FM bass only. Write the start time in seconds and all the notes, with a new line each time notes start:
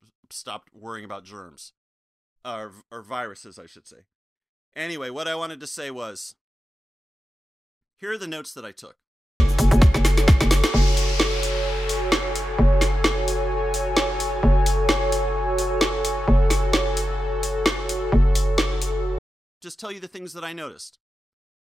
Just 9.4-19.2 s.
Already playing: F#1
9.58 F#1
9.71 F#1
9.94 F#1
10.40 F#1
10.74 F#1
12.59 F#1
14.43 F#1
16.28 F#1
18.12 F#1